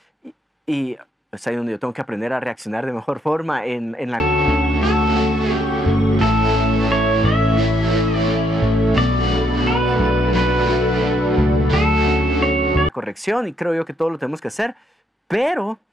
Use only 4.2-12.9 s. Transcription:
Already playing: D2 D3 A3 C#4 F#4 A4 F#5 C#6
4.48 D2 C#4
4.81 D3 A3 C#4 A4
4.86 F#4
5.16 C#4 F#4
5.20 A3
5.52 C#4 G4
5.86 G1 A3
6.19 A1 A2 E3 E4 A4 C#5 E5
6.23 A3 C#4 E4
6.55 C#4
6.89 E4 C#5
7.24 A1 C#4 E5
7.57 E3 A3 C#4
7.62 E4
7.91 C#4 E4
7.96 A3
8.15 D5
8.28 C#4
8.62 A1 A3
8.94 B1 B2 F#3 F#4 D5 F#5 B5
8.98 A3 D4 F#4
9.10 A4
9.14 D5
9.20 E5
9.31 D4
9.66 F#4 B4
10.00 B1 D4
10.33 F#3 A3 D4 B4
10.38 F#4
10.67 D4 F#4
10.72 A3
11.03 D4
11.38 C#2 A3
11.70 D2 D3 A3 F#4 A4 C#6
11.77 F#4
12.06 C#4
12.40 F#4 C#5
12.76 D2 D5

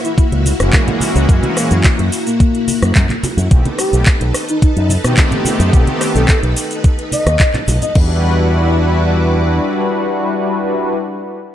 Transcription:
Already playing: A#3 E4 F#4
0.04 E4, closed hi-hat, shaker
0.18 E4, muted fingered electric bass stroke, kick, closed hi-hat, shaker
0.32 C#2, closed hi-hat
0.46 open hi-hat, high conga, shaker
0.59 F#1 E3 G#3 A#3 C#4 F#4, cross-stick, closed hi-hat, shaker
0.73 A#3, kick, clap, closed hi-hat, shaker
0.88 A#3, closed hi-hat, high conga, low conga
1.00 open hi-hat, high conga, shaker
1.15 C#2, closed hi-hat, shaker
1.29 F#2 E3 G#3 A#3 C#4 F#4, kick, closed hi-hat, shaker
1.43 closed hi-hat, high conga
1.57 A#3, cross-stick, open hi-hat, shaker
1.71 F#2 E3 G#3 A#3 C#4 F#4, closed hi-hat, shaker
1.84 kick, clap, closed hi-hat, shaker
1.99 F#2, closed hi-hat
2.12 open hi-hat, shaker
2.26 A#3, closed hi-hat, shaker
2.40 kick, closed hi-hat, shaker
2.55 closed hi-hat
2.68 open hi-hat, high conga, shaker
2.82 F#2, cross-stick, closed hi-hat, shaker
2.95 F#2, kick, clap, closed hi-hat, shaker
3.09 clap, closed hi-hat, high conga, low conga
3.23 muted fingered electric bass stroke, open hi-hat, high conga, shaker
3.37 F#2, closed hi-hat, low conga, shaker
3.50 B1 D#3 A3 B3 C4 D#4 G4 A4 B4, kick, closed hi-hat, shaker
3.65 closed hi-hat, high conga
3.79 G4, cross-stick, open hi-hat, shaker
3.93 B1 D#3 A3 B3 C4 G4, closed hi-hat, shaker
4.06 kick, clap, closed hi-hat, shaker
4.21 B1, closed hi-hat
4.34 cross-stick, open hi-hat, shaker
4.49 D#4, closed hi-hat, shaker
4.62 D#4, muted fingered electric bass stroke, kick, closed hi-hat, shaker
4.77 F#2 D#4, closed hi-hat
4.89 open hi-hat, high conga, shaker
5.03 B2 D#3 A3 B3 C4 G4, cross-stick, closed hi-hat, shaker
5.17 kick, clap, closed hi-hat, shaker
5.31 closed hi-hat, high conga, low conga
5.45 open hi-hat, high conga, shaker
5.60 F#2, closed hi-hat, shaker
5.73 B1 D#3 A3 B3 C4 G4, kick, closed hi-hat, shaker
5.87 closed hi-hat, high conga
6.01 cross-stick, open hi-hat, shaker
6.15 B1 D#3 A3 B3 C4 G4 A4, closed hi-hat, shaker
6.29 A4, kick, clap, closed hi-hat, shaker
6.43 B1, closed hi-hat
6.56 open hi-hat, shaker
6.71 closed hi-hat, shaker
6.84 kick, closed hi-hat, shaker
6.99 closed hi-hat
7.12 D#5, open hi-hat, high conga, shaker
7.26 D#2, cross-stick, closed hi-hat, shaker
7.40 kick, clap, closed hi-hat, shaker
7.54 clap, closed hi-hat, high conga, low conga
7.68 B1, open hi-hat, high conga, shaker
7.82 D#5, closed hi-hat, low conga, shaker
7.94 E2 G3 D4 E4 F#4 B4 D5 F#5, kick, crash

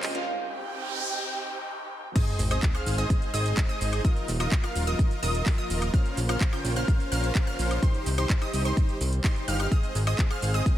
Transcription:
Already playing: A#2 C#3 F3 A#3 C4 C#4 F4 A#4 C5 G5, riser
0.03 D#5, clap, open hi-hat
0.15 C#4 F4 A#4 C5 F5, closed hi-hat
0.26 C3 C4 D#4 G4 G5, noise sweep
2.15 G#3 C4 D#4 G#4 C5 D#5 D#6, kick, closed hi-hat, crash, sub drop, shaker
2.27 closed hi-hat, shaker
2.39 G#1, open hi-hat, shaker
2.51 G#4 C5 D#5 D#6, closed hi-hat, high woodblock, shaker
2.63 kick, clap, closed hi-hat, shaker
2.75 G#4 C5 F5 F6, closed hi-hat, high woodblock, shaker
2.86 G#1, open hi-hat, shaker
2.98 G#4 C5 D#5 D#6, closed hi-hat, shaker
3.10 kick, closed hi-hat, shaker
3.22 closed hi-hat, shaker
3.34 G#1 G#4 C5 D#5 D#6, open hi-hat, shaker
3.46 closed hi-hat, shaker
3.57 kick, clap, closed hi-hat, shaker
3.69 G#4 C5 D#5 D#6, closed hi-hat, shaker
3.81 G#1, open hi-hat, shaker
3.93 closed hi-hat, high woodblock, shaker
4.04 F3 A#3 F4 A#4 D#5 D#6, kick, closed hi-hat, shaker
4.16 closed hi-hat, shaker
4.28 D#1, open hi-hat, shaker
4.40 F4 A#4 D#5 D#6, closed hi-hat, high woodblock, shaker
4.52 kick, clap, closed hi-hat, shaker
4.63 F4 A#4 F5 F6, closed hi-hat, high woodblock, shaker
4.75 D#1, open hi-hat, shaker
4.87 F4 A#4 D#5 D#6, closed hi-hat, shaker
4.99 kick, closed hi-hat, shaker
5.11 closed hi-hat, shaker
5.23 D#1 F4 A#4 D#5 D#6, open hi-hat, shaker
5.35 closed hi-hat, shaker
5.46 kick, clap, open hi-hat, shaker
5.58 F4 A#4 D#5 D#6, closed hi-hat, shaker
5.70 D#1, open hi-hat, shaker
5.82 closed hi-hat, high woodblock, shaker
5.93 C#3 C#4 F4 A#4 C5 F5 F6, kick, closed hi-hat, shaker
6.06 closed hi-hat, shaker
6.17 A#1, open hi-hat, shaker
6.29 C#4 F4 A#4 C5 F5 F6, closed hi-hat, high woodblock, shaker
6.41 kick, clap, closed hi-hat, shaker
6.53 C#4 F4 A#4 C5 G5 G6, closed hi-hat, high woodblock, shaker
6.64 A#1, open hi-hat, shaker
6.76 C#4 F4 A#4 C5 F5 F6, closed hi-hat, shaker
6.88 kick, closed hi-hat, shaker
7.00 closed hi-hat, shaker
7.12 A#1 C#4 F4 A#4 C5 F5 F6, open hi-hat, shaker
7.24 closed hi-hat, shaker
7.35 kick, clap, closed hi-hat, shaker
7.47 C#4 F4 A#4 C5 F5 F6, closed hi-hat, shaker
7.59 A#1, open hi-hat, shaker
7.71 closed hi-hat, high woodblock, shaker
7.82 D#3 G3 D#4 G4 C5 C6, kick, closed hi-hat, shaker
7.94 closed hi-hat, shaker
8.06 C2, open hi-hat, shaker
8.18 D#4 G4 C5 C6, closed hi-hat, high woodblock, shaker
8.30 kick, clap, closed hi-hat, shaker
8.41 D#4 G4 D#5 D#6, closed hi-hat, high woodblock, shaker
8.53 C2, open hi-hat, shaker
8.65 D#4 G4 C5 C6, closed hi-hat, shaker
8.77 kick, closed hi-hat, shaker
8.89 closed hi-hat, shaker
9.01 C2, open hi-hat, shaker
9.13 closed hi-hat, shaker
9.24 D#4 G4 C5 C6, kick, clap, open hi-hat, shaker
9.36 closed hi-hat, shaker
9.48 G1 D#4 G4 F5 F6, open hi-hat, shaker
9.60 D#4 G4 F5 F6, closed hi-hat, high woodblock, shaker
9.71 D#3 G#3 C4 G#4 C5 D#6, kick, closed hi-hat, shaker
9.83 closed hi-hat, shaker
9.95 G#1, open hi-hat, shaker
10.07 G#4 C5 D#5 D#6, closed hi-hat, high woodblock, shaker
10.19 kick, clap, closed hi-hat, shaker
10.30 G#4 C5 F5 F6, closed hi-hat, high woodblock, shaker
10.42 G#1, open hi-hat, shaker
10.54 G#4 C5 D#5 D#6, closed hi-hat, shaker
10.66 kick, closed hi-hat, shaker

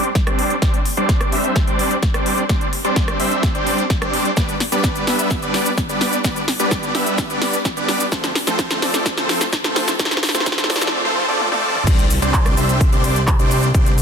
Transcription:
0.03 closed hi-hat
0.15 kick, snare, closed hi-hat
0.27 G3 C4 D4 C5 D5, cross-stick, closed hi-hat
0.39 open hi-hat
0.50 closed hi-hat
0.62 G3 C4 D4 C5 D5, kick, snare, closed hi-hat
0.74 closed hi-hat
0.85 open hi-hat
0.97 G3 C4 D4 C5 D5, closed hi-hat
1.09 kick, snare, closed hi-hat
1.21 cross-stick, closed hi-hat
1.32 G3 C4 D4 C5 E5, open hi-hat
1.44 closed hi-hat
1.56 kick, snare, closed hi-hat
1.67 G3 C4 D4 C5 D5, closed hi-hat
1.79 open hi-hat
1.91 closed hi-hat
2.03 kick, snare, closed hi-hat
2.14 G3 C4 D4 C5 D5, cross-stick, closed hi-hat
2.26 open hi-hat
2.38 closed hi-hat
2.49 G3 C4 D4 C5 D5, kick, snare, closed hi-hat
2.61 closed hi-hat
2.73 open hi-hat
2.85 G3 C4 D4 C5 D5, closed hi-hat
2.96 kick, snare, closed hi-hat
3.08 cross-stick, closed hi-hat
3.20 G3 C4 D4 C5 E5, open hi-hat
3.31 closed hi-hat
3.43 kick, snare, closed hi-hat
3.55 G3 C4 D4 C5 D5, closed hi-hat
3.67 open hi-hat
3.78 closed hi-hat
3.90 kick, snare, closed hi-hat
4.02 G3 C4 D4 C5 D5, cross-stick, closed hi-hat
4.13 open hi-hat
4.25 closed hi-hat
4.37 G3 B3 D4 B4 D5, kick, snare, closed hi-hat, cabasa
4.49 closed hi-hat, cabasa
4.60 snare, open hi-hat
4.72 G3 B3 D4 B4 D5, closed hi-hat, cabasa
4.84 kick, snare, closed hi-hat, cabasa
4.95 closed hi-hat, cabasa
5.07 G3 B3 D4 B4 E5, snare, open hi-hat
5.19 closed hi-hat, cabasa
5.31 kick, snare, closed hi-hat, cabasa
5.42 G3 B3 D4 B4 D5, closed hi-hat, cabasa
5.54 snare, open hi-hat
5.66 closed hi-hat, cabasa
5.78 kick, snare, closed hi-hat, cabasa
5.89 G3 B3 D4 B4 D5, closed hi-hat, cabasa
6.01 snare, open hi-hat
6.13 closed hi-hat, cabasa
6.24 G3 B3 D4 B4 D5, kick, snare, closed hi-hat, cabasa
6.36 closed hi-hat, cabasa
6.48 snare, open hi-hat
6.60 G3 B3 D4 B4 D5, closed hi-hat, cabasa
6.71 kick, snare, closed hi-hat, cabasa
6.83 closed hi-hat, cabasa
6.95 G3 B3 D4 B4 E5, snare, open hi-hat
7.06 closed hi-hat, cabasa
7.18 kick, snare, closed hi-hat, cabasa
7.30 G3 B3 D4 B4 D5, closed hi-hat, cabasa
7.42 snare, open hi-hat
7.53 closed hi-hat, cabasa
7.65 kick, snare, closed hi-hat, cabasa
7.77 G3 B3 D4 B4 D5, closed hi-hat, cabasa
7.89 snare, open hi-hat
8.00 closed hi-hat, cabasa
8.12 F3 A3 C4 A4 C5, kick, snare, closed hi-hat, cabasa
8.24 snare, closed hi-hat, cabasa
8.35 snare, open hi-hat
8.47 F3 A3 C4 A4 C5, snare, closed hi-hat, cabasa
8.59 kick, snare, closed hi-hat, cabasa
8.71 snare, closed hi-hat, cabasa
8.82 F3 A3 C4 A4 D5, snare, open hi-hat
8.94 snare, closed hi-hat, cabasa
9.06 kick, snare, closed hi-hat, cabasa
9.17 F3 A3 C4 A4 C5, snare, closed hi-hat, cabasa
9.29 snare, open hi-hat
9.41 snare, closed hi-hat, cabasa
9.53 kick, snare, closed hi-hat, cabasa
9.64 F3 A3 C4 A4 C5, snare, closed hi-hat, cabasa
9.76 snare, open hi-hat
9.88 snare, closed hi-hat, cabasa
9.99 F3 A3 C4 A4 C5, kick, snare, closed hi-hat, cabasa
10.05 snare
10.11 snare, closed hi-hat, cabasa
10.17 snare
10.23 snare, open hi-hat
10.29 snare
10.35 F3 A3 C4 A4 C5, snare, cabasa
10.40 snare
10.46 kick, snare, closed hi-hat, cabasa
10.52 snare
10.58 snare, closed hi-hat, cabasa
10.64 snare
10.70 F3 A3 C4 A4 D5, snare, open hi-hat
10.76 snare
10.82 snare, closed hi-hat, cabasa
10.87 snare
11.05 F3 A3 C4 A4 C5
11.28 F3 A3 C4 A4 D5
11.40 high tom
11.52 F3 A3 C4 A4 D5, high tom
11.75 mid tom
11.87 C2 G3 C4 D4 C5 D5, kick, closed hi-hat, crash, cabasa
11.99 closed hi-hat, cabasa
12.10 open hi-hat, cabasa
12.22 C2 G3 C4 D4 C5 D5, closed hi-hat, cabasa
12.34 kick, clap, closed hi-hat, cabasa
12.46 cross-stick, closed hi-hat, cabasa
12.57 C2 G3 C4 D4 C5 E5, open hi-hat, cabasa
12.69 closed hi-hat, cabasa
12.81 kick, closed hi-hat, cabasa
12.92 C2 G3 C4 D4 C5 D5, closed hi-hat
13.04 open hi-hat, cabasa
13.16 closed hi-hat, cabasa
13.27 kick, clap, closed hi-hat, cabasa
13.39 C2 G3 C4 D4 C5 D5, closed hi-hat, cabasa
13.51 open hi-hat, cabasa
13.63 closed hi-hat, cabasa
13.74 C2 G3 C4 D4 C5 D5, kick, closed hi-hat, cabasa
13.86 closed hi-hat, cabasa
13.98 open hi-hat, cabasa

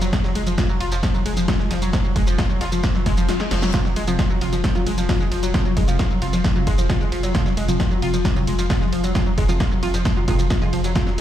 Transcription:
Already playing: F3 F4
0.02 F1 F#3, snare, closed hi-hat, shaker
0.13 F3, kick, snare, closed hi-hat, ride, shaker
0.24 F#3, snare, shaker
0.35 F1 G#3, closed hi-hat, open hi-hat, ride
0.47 F1 F3, closed hi-hat, shaker
0.58 F4, kick, snare, closed hi-hat, ride, shaker
0.69 F#3, shaker
0.81 F1 F4, closed hi-hat, open hi-hat, ride
0.92 F1 F3, snare, closed hi-hat, shaker
1.03 F3, kick, snare, closed hi-hat, ride, shaker
1.14 F#3, closed hi-hat, shaker
1.26 F1 G#3, closed hi-hat, open hi-hat, ride
1.37 F1 F3, snare, closed hi-hat, shaker
1.48 F4, kick, snare, closed hi-hat, open hi-hat, ride, shaker
1.59 G#3, snare, shaker
1.71 F1 F3, snare, closed hi-hat, open hi-hat, ride
1.82 F1 F#3, closed hi-hat, shaker
1.93 F3, kick, snare, closed hi-hat, ride, shaker
2.05 F#3, shaker
2.16 F1 G#3, kick, snare, closed hi-hat, open hi-hat, ride
2.27 F1 F3, closed hi-hat, shaker
2.38 F4, kick, snare, closed hi-hat, ride, shaker
2.50 F#3, shaker
2.61 F1 F4, snare, closed hi-hat, open hi-hat, ride
2.72 F1 F3, closed hi-hat, shaker
2.83 F3, kick, snare, closed hi-hat, ride, reverse cymbal, shaker
2.95 F#3, snare, shaker
3.06 F1 G#3, kick, snare, closed hi-hat, open hi-hat, ride
3.17 F1 F3, closed hi-hat, shaker
3.29 F4, snare, closed hi-hat, ride, shaker
3.40 G#3, snare, shaker
3.51 F1 F3, snare, closed hi-hat, open hi-hat, ride
3.62 F1 F#3, snare, closed hi-hat, shaker
3.74 C3 F3 F4, kick, snare, closed hi-hat, ride, shaker
3.85 F#3, snare, shaker
3.96 F1 G#3, closed hi-hat, open hi-hat, ride
4.08 F1 C3 F3 F4, closed hi-hat, shaker
4.19 F4, kick, snare, closed hi-hat, ride, shaker
4.30 F#3, shaker
4.41 F1 C3 F3 F4, closed hi-hat, open hi-hat, ride
4.53 F1 F3, snare, closed hi-hat, shaker
4.64 F3, kick, snare, closed hi-hat, ride, shaker
4.75 C3 F3 F#3 F4, closed hi-hat, shaker
4.86 F1 G#3, closed hi-hat, open hi-hat, ride
4.98 F1 F3, snare, closed hi-hat, shaker
5.09 C3 F3 F4, kick, snare, closed hi-hat, open hi-hat, ride, shaker
5.20 G#3, snare, shaker
5.32 F1 F3, closed hi-hat, open hi-hat, ride
5.43 F1 F#3, closed hi-hat, shaker
5.54 C3 F3 F4, kick, snare, closed hi-hat, ride, shaker
5.65 F#3, shaker
5.77 F1 G#3, kick, snare, closed hi-hat, open hi-hat, ride
5.88 F1 C3 F3 F4, closed hi-hat, shaker
5.99 F4, kick, snare, closed hi-hat, ride, shaker
6.11 F#3, shaker
6.22 F1 C3 F3 F4, closed hi-hat, open hi-hat, ride
6.33 F1 F3, snare, closed hi-hat, shaker
6.44 F3, kick, snare, closed hi-hat, ride, shaker
6.56 C3 F3 F#3 F4, shaker
6.67 F1 G#3, kick, closed hi-hat, open hi-hat, ride
6.78 F1 F3, closed hi-hat, shaker
6.90 C3 F3 F4, kick, snare, closed hi-hat, ride, shaker
7.01 G#3, snare, shaker
7.12 F1 F3, closed hi-hat, open hi-hat, ride
7.23 F1 F#3, snare, closed hi-hat, shaker
7.35 C3 F3 F4, kick, snare, closed hi-hat, ride, shaker
7.46 F#3, snare, shaker
7.57 F1 G#3, closed hi-hat, open hi-hat, ride
7.68 F1 C3 F3 F4, closed hi-hat, shaker
7.80 F4, kick, snare, closed hi-hat, ride, shaker
7.91 F#3, shaker
8.02 F1 C3 F3 F4, closed hi-hat, open hi-hat, ride
8.14 F1 F3, snare, closed hi-hat, shaker
8.25 F3, kick, snare, closed hi-hat, ride, shaker
8.36 C3 F3 F#3 F4, closed hi-hat, shaker
8.47 F1 G#3, closed hi-hat, open hi-hat, ride
8.59 F1 F3, snare, closed hi-hat, shaker
8.70 C3 F3 F4, kick, snare, closed hi-hat, open hi-hat, ride, shaker
8.81 G#3, snare, shaker
8.93 F1 F3, closed hi-hat, open hi-hat, ride
9.04 F1 F#3, closed hi-hat, shaker
9.15 C3 F3 F4, kick, snare, closed hi-hat, ride, shaker
9.26 F#3, shaker
9.38 F1 G#3, kick, snare, closed hi-hat, open hi-hat, ride
9.49 F1 C3 F3 F4, closed hi-hat, shaker
9.60 F4, kick, snare, closed hi-hat, ride, shaker
9.71 F#3, shaker
9.83 F1 C3 F3 F4, closed hi-hat, open hi-hat, ride
9.94 F1 F3, snare, closed hi-hat, shaker
10.05 F3, kick, snare, closed hi-hat, ride, shaker
10.17 C3 F3 F#3 F4, shaker
10.28 F1 C3 F3 G#3 F4, kick, closed hi-hat, open hi-hat, ride
10.39 F1 F3, closed hi-hat, shaker
10.50 F4, kick, snare, closed hi-hat, ride, shaker
10.62 C3 F3 G#3 F4, snare, shaker
10.73 F1 F3, closed hi-hat, open hi-hat, ride
10.84 F1 F#3, snare, closed hi-hat, shaker
10.96 C3 F3 F4, kick, snare, closed hi-hat, ride, shaker
11.07 F#3, snare, shaker

